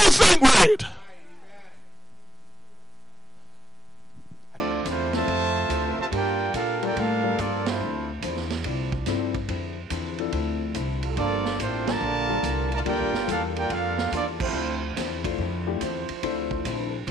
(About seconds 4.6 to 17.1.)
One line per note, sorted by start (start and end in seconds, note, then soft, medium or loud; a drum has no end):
4.60 4.84 D2 loud
4.60 4.73 D3 medium
4.60 4.73 F3 medium
4.60 4.83 F3 medium
4.60 4.84 A3 medium
4.60 4.73 C4 medium
4.60 4.83 C4 medium
4.60 4.85 C4 medium
4.60 4.83 D4 medium
4.60 4.84 D4 medium
4.60 4.74 E4 medium
4.60 4.85 F4 medium
4.60 4.83 A4 medium
4.60 4.85 A4 medium
4.60 4.85 D5 loud
4.60 4.83 E5 medium
4.85 5.26 E2 loud
4.85 5.15 D3 medium
4.85 5.15 F3 medium
4.85 5.13 F3 medium
4.85 5.12 A3 medium
4.85 5.15 C4 medium
4.85 5.14 C4 medium
4.85 5.15 E4 medium
4.85 5.15 F4 medium
4.85 kick soft
4.85 hi-hat pedal medium
4.85 ride medium
4.89 5.16 A3 medium
4.89 5.15 E4 medium
4.89 5.16 C5 medium
5.13 5.94 C3 loud
5.13 5.94 F3 loud
5.13 5.27 F3 medium
5.13 5.94 A3 loud
5.13 5.27 C4 medium
5.13 5.27 D4 medium
5.13 5.27 E4 medium
5.13 5.96 F4 loud
5.13 5.27 A4 medium
5.13 5.96 E5 loud
5.13 5.96 A5 loud
5.13 snare medium
5.13 ride medium
5.17 5.96 C5 loud
5.27 5.69 F2 medium
5.27 5.57 D3 medium
5.27 5.57 F3 medium
5.27 5.57 C4 medium
5.27 5.58 E4 medium
5.27 kick soft
5.27 ride medium
5.68 5.96 D2 loud
5.68 5.99 D3 medium
5.68 5.99 F3 medium
5.68 6.12 F3 loud
5.68 5.99 C4 medium
5.68 6.12 D4 loud
5.68 5.99 E4 medium
5.68 6.12 E4 loud
5.68 6.13 C5 loud
5.68 kick soft
5.68 hi-hat pedal medium
5.68 ride medium
5.97 6.04 C3 medium
5.97 6.04 F3 medium
5.97 6.03 A3 medium
5.97 6.06 C5 medium
5.97 6.06 A5 loud
5.97 muted upright bass stroke soft
6.01 6.07 F4 medium
6.01 6.07 E5 medium
6.11 6.53 G2 medium
6.11 6.41 G3 soft
6.11 6.51 A#3 loud
6.11 6.41 A#3 medium
6.11 6.51 D4 loud
6.11 6.42 F4 medium
6.11 6.51 G4 loud
6.11 6.42 A4 medium
6.11 kick soft
6.11 ride medium
6.15 6.53 F4 medium
6.15 6.53 A#4 medium
6.15 6.53 D5 medium
6.15 6.53 G5 loud
6.54 6.95 A#2 medium
6.54 6.84 G3 medium
6.54 6.80 A#3 medium
6.54 6.84 A#3 medium
6.54 6.80 D4 medium
6.54 6.81 D4 medium
6.54 6.80 F4 medium
6.54 6.84 F4 medium
6.54 6.84 A4 medium
6.54 6.81 A4 medium
6.54 6.82 A#4 medium
6.54 6.81 F5 medium
6.54 kick soft
6.54 hi-hat pedal medium
6.54 ride medium
6.82 7.22 G3 medium
6.82 6.96 A#3 medium
6.82 7.22 A#3 medium
6.82 6.95 D4 medium
6.82 7.22 D4 medium
6.82 7.22 F4 medium
6.82 6.98 F4 medium
6.82 6.96 G4 medium
6.82 7.22 A4 medium
6.82 6.98 A#4 medium
6.82 6.98 D5 medium
6.82 6.98 G5 loud
6.82 ride medium
6.95 7.37 A2 loud
6.95 7.38 G3 medium
6.95 7.26 G3 medium
6.95 7.26 A#3 medium
6.95 7.37 D4 medium
6.95 7.38 F4 medium
6.95 7.27 F4 medium
6.95 7.27 A4 medium
6.95 7.40 A#4 medium
6.95 7.40 F5 loud
6.95 kick soft
6.95 ride medium
7.00 7.40 D4 medium
7.00 7.39 A4 medium
7.23 7.37 G3 medium
7.23 7.37 A#3 medium
7.23 7.37 D4 medium
7.23 7.37 F4 medium
7.23 7.37 A4 medium
7.38 7.79 G2 loud
7.38 7.65 F3 medium
7.38 7.68 G3 medium
7.38 7.82 G3 loud
7.38 7.66 A#3 medium
7.38 7.68 A#3 medium
7.38 7.81 A#3 medium
7.38 7.68 A#3 medium
7.38 7.66 D4 medium
7.38 7.68 F4 medium
7.38 7.82 F4 medium
7.38 7.68 F4 medium
7.38 7.69 A4 medium
7.38 7.81 A4 loud
7.38 7.68 A4 medium
7.38 7.68 D5 loud
7.38 kick soft
7.38 hi-hat pedal medium
7.38 ride medium
7.66 8.09 F3 medium
7.66 8.08 A3 medium
7.66 8.10 A3 medium
7.66 8.08 C4 medium
7.66 8.10 E4 medium
7.66 8.10 F4 medium
7.66 8.10 C5 medium
7.66 snare loud
7.66 ride medium
7.80 8.21 D2 loud
7.80 8.10 D3 medium
7.80 8.10 F3 medium
7.80 8.11 C4 medium
7.80 8.11 E4 medium
8.22 8.64 E2 loud
8.22 8.52 D3 medium
8.22 8.52 F3 medium
8.22 8.42 F3 medium
8.22 8.53 C4 medium
8.22 8.42 D4 medium
8.22 8.42 E4 medium
8.22 8.53 E4 medium
8.22 8.42 C5 loud
8.22 kick soft
8.22 hi-hat pedal medium
8.22 ride medium
8.37 snare soft
8.50 snare medium
8.50 ride medium
8.64 9.05 C2 loud
8.64 8.94 D3 medium
8.64 8.94 F3 medium
8.64 9.30 F3 medium
8.64 8.95 C4 medium
8.64 9.30 D4 medium
8.64 8.95 E4 medium
8.64 9.30 E4 medium
8.64 9.30 D5 loud
8.64 kick soft
8.64 ride medium
8.92 kick medium
9.06 9.48 G2 loud
9.06 9.36 D3 medium
9.06 9.36 F3 medium
9.06 9.32 F3 medium
9.06 9.36 C4 medium
9.06 9.32 C4 medium
9.06 9.32 D4 medium
9.06 9.33 E4 medium
9.06 9.37 E4 medium
9.06 9.33 A4 medium
9.06 kick soft
9.06 snare soft
9.06 hi-hat pedal medium
9.06 ride medium
9.34 kick medium
9.34 ride medium
9.48 9.90 F2 medium
9.48 9.78 D3 medium
9.48 9.78 F3 medium
9.48 9.79 C4 medium
9.48 9.79 E4 medium
9.48 kick soft
9.48 ride medium
9.90 10.32 E2 medium
9.90 10.20 D3 medium
9.90 10.20 F3 medium
9.90 10.20 C4 medium
9.90 10.21 E4 medium
9.90 kick soft
9.90 hi-hat pedal medium
9.90 ride medium
10.18 10.73 F3 medium
10.18 10.73 C4 medium
10.18 10.73 D4 medium
10.18 10.73 E4 medium
10.18 10.73 A4 medium
10.18 ride soft
10.32 10.74 D2 medium
10.32 10.62 D3 medium
10.32 10.62 F3 medium
10.32 10.63 C4 medium
10.32 10.63 E4 medium
10.32 kick soft
10.32 ride medium
10.74 11.16 C2 medium
10.74 11.04 D3 medium
10.74 11.04 F3 medium
10.74 11.05 C4 medium
10.74 11.05 E4 medium
10.74 kick soft
10.74 hi-hat pedal medium
10.74 ride medium
11.03 11.57 G3 loud
11.03 11.57 A#3 loud
11.03 11.57 F4 loud
11.03 11.57 A4 loud
11.03 ride medium
11.16 11.58 G1 loud
11.16 11.57 F3 medium
11.16 11.46 G3 soft
11.16 11.47 A#3 soft
11.16 11.57 A#3 loud
11.16 11.57 A#3 medium
11.16 11.57 D4 medium
11.16 11.47 F4 medium
11.16 11.57 F4 medium
11.16 11.47 A4 medium
11.16 11.58 A4 medium
11.16 11.57 D5 loud
11.16 kick soft
11.16 ride medium
11.45 snare medium
11.59 12.00 A1 medium
11.59 11.89 G3 medium
11.59 11.89 A3 medium
11.59 11.89 A#3 medium
11.59 11.88 C4 medium
11.59 11.89 D4 medium
11.59 11.89 F4 medium
11.59 11.89 A4 medium
11.59 11.88 C5 medium
11.59 kick soft
11.59 hi-hat pedal medium
11.59 ride medium
11.87 12.72 D3 loud
11.87 12.72 F3 loud
11.87 12.00 G3 medium
11.87 12.00 A#3 medium
11.87 12.72 A#3 loud
11.87 12.00 D4 medium
11.87 12.00 F4 medium
11.87 12.73 F4 loud
11.87 12.00 A4 medium
11.87 12.73 A#4 loud
11.87 12.73 D5 loud
11.87 12.73 A5 loud
11.87 snare loud
11.87 ride medium
12.00 12.42 A#1 loud
12.00 12.31 G3 medium
12.00 12.31 A#3 medium
12.00 12.31 F4 medium
12.00 12.32 A4 medium
12.29 12.42 G3 medium
12.29 12.39 G3 loud
12.29 12.42 A#3 medium
12.29 12.39 A#3 medium
12.29 12.42 D4 medium
12.29 12.39 F4 medium
12.29 12.42 F4 medium
12.29 12.42 A4 medium
12.29 12.39 A4 loud
12.43 12.84 C2 loud
12.43 12.73 G3 medium
12.43 12.73 A#3 medium
12.43 12.73 F4 medium
12.43 12.74 A4 medium
12.43 kick soft
12.43 hi-hat pedal medium
12.43 ride medium
12.72 12.80 D3 medium
12.72 12.80 F3 medium
12.72 12.80 A3 medium
12.72 12.80 F4 medium
12.72 12.80 A#4 medium
12.72 12.80 D5 medium
12.72 12.80 A5 loud
12.72 ride medium
12.85 12.99 D2 medium
12.85 13.15 G3 medium
12.85 13.11 G3 medium
12.85 13.11 A#3 medium
12.85 13.16 A#3 medium
12.85 13.26 A#3 loud
12.85 13.11 D4 medium
12.85 13.26 D4 medium
12.85 13.11 F4 medium
12.85 13.16 F4 medium
12.85 13.27 F4 medium
12.85 13.25 G4 loud
12.85 13.11 A4 medium
12.85 13.16 A4 medium
12.85 13.27 A#4 medium
12.85 13.26 D5 medium
12.85 13.27 G5 loud
12.85 kick soft
12.85 ride medium
12.99 13.11 A#1 medium
13.12 13.26 G1 medium
13.12 snare medium
13.27 13.69 E2 loud
13.27 13.92 G3 medium
13.27 13.57 G3 medium
13.27 13.92 A#3 medium
13.27 13.58 A#3 medium
13.27 13.42 A#3 medium
13.27 13.92 D4 medium
13.27 13.41 D4 medium
13.27 13.92 F4 medium
13.27 13.58 F4 medium
13.27 13.41 F4 medium
13.27 13.92 A4 medium
13.27 13.58 A4 medium
13.27 kick soft
13.27 hi-hat pedal medium
13.27 ride medium
13.31 13.43 D4 medium
13.31 13.43 A4 medium
13.31 13.43 A#4 medium
13.31 13.44 F5 medium
13.55 13.69 A#3 medium
13.55 13.69 D4 medium
13.55 13.71 F4 medium
13.55 13.69 G4 medium
13.55 13.71 A#4 medium
13.55 13.71 D5 medium
13.55 13.71 G5 loud
13.55 ride medium
13.70 14.11 F2 loud
13.70 14.00 G3 medium
13.70 14.12 A#3 medium
13.70 14.00 A#3 medium
13.70 14.12 D4 medium
13.70 14.14 D4 medium
13.70 14.12 F4 medium
13.70 14.00 F4 medium
13.70 14.00 A4 medium
13.70 14.13 A4 medium
13.70 14.14 A#4 medium
13.70 14.14 F5 loud
13.70 kick soft
13.70 ride medium
13.98 snare medium
14.12 14.52 E2 medium
14.12 14.26 F3 medium
14.12 14.42 G3 medium
14.12 14.42 A#3 medium
14.12 14.26 A#3 medium
14.12 14.27 A#3 medium
14.12 14.26 D4 medium
14.12 14.42 F4 medium
14.12 14.27 F4 medium
14.12 14.43 A4 medium
14.12 14.27 A4 medium
14.12 14.27 D5 loud
14.12 kick soft
14.12 hi-hat pedal medium
14.12 ride medium
14.40 14.79 F3 medium
14.40 14.95 F3 loud
14.40 14.80 A3 medium
14.40 14.81 A3 medium
14.40 14.80 C4 medium
14.40 14.94 D4 loud
14.40 14.81 E4 medium
14.40 14.81 F4 medium
14.40 14.94 G4 loud
14.40 14.94 C5 loud
14.40 14.81 C5 medium
14.40 kick loud
14.40 crash loud
14.53 14.95 D2 loud
14.53 14.84 D3 soft
14.53 14.84 F3 medium
14.53 14.84 C4 medium
14.53 14.85 E4 medium
14.97 15.38 E2 loud
14.97 15.26 D3 medium
14.97 15.26 F3 medium
14.97 15.27 C4 medium
14.97 15.27 E4 medium
14.97 kick soft
14.97 snare soft
14.97 hi-hat pedal medium
14.97 ride medium
15.24 15.37 A3 medium
15.24 15.38 D4 medium
15.24 15.38 E4 medium
15.24 15.38 F4 medium
15.24 15.38 C5 medium
15.24 kick medium
15.24 ride medium
15.38 15.80 F2 loud
15.38 15.69 D3 medium
15.38 15.69 F3 medium
15.38 15.69 C4 medium
15.38 15.69 E4 medium
15.38 kick soft
15.66 15.80 A3 medium
15.66 15.79 D4 medium
15.66 15.80 E4 medium
15.66 15.80 F4 medium
15.66 15.80 G4 medium
15.81 16.07 E2 loud
15.81 16.10 D3 medium
15.81 16.45 F3 loud
15.81 16.11 F3 medium
15.81 16.11 C4 medium
15.81 16.46 D4 medium
15.81 16.46 E4 loud
15.81 16.11 E4 medium
15.81 16.45 C5 loud
15.81 kick soft
15.81 hi-hat pedal medium
15.81 ride medium
16.09 muted upright bass stroke soft
16.09 ride medium
16.23 16.64 D2 medium
16.23 16.53 D3 medium
16.23 16.53 F3 medium
16.23 16.88 A3 medium
16.23 16.53 C4 medium
16.23 16.88 D4 medium
16.23 16.88 E4 medium
16.23 16.54 E4 medium
16.23 16.88 F4 medium
16.23 16.88 C5 loud
16.23 kick soft
16.23 ride medium
16.50 17.05 F3 loud
16.50 17.05 D4 medium
16.50 17.04 C5 loud
16.50 kick medium
16.65 17.06 A#1 medium
16.65 16.95 D3 medium
16.65 16.95 F3 medium
16.65 16.95 C4 medium
16.65 16.96 E4 medium
16.65 kick soft
16.65 hi-hat pedal medium
16.65 ride medium
17.07 17.10 C2 loud
17.07 17.10 F3 medium
17.07 17.10 D4 medium
17.07 17.10 E4 medium
17.07 kick soft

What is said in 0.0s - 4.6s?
to think right. I